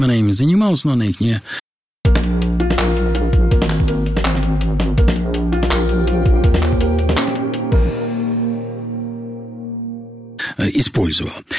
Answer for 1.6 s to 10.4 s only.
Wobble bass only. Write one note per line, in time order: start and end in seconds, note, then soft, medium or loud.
2.05 2.77 A#1 loud
2.78 3.50 A#1 medium
3.51 4.23 G#1 medium
4.24 4.96 G#1 medium
4.98 5.70 A#1 loud
5.71 6.43 A#1 loud
6.44 7.16 D#2 medium
7.72 7.89 A#1 medium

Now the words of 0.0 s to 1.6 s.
Она ими занималась, но она их не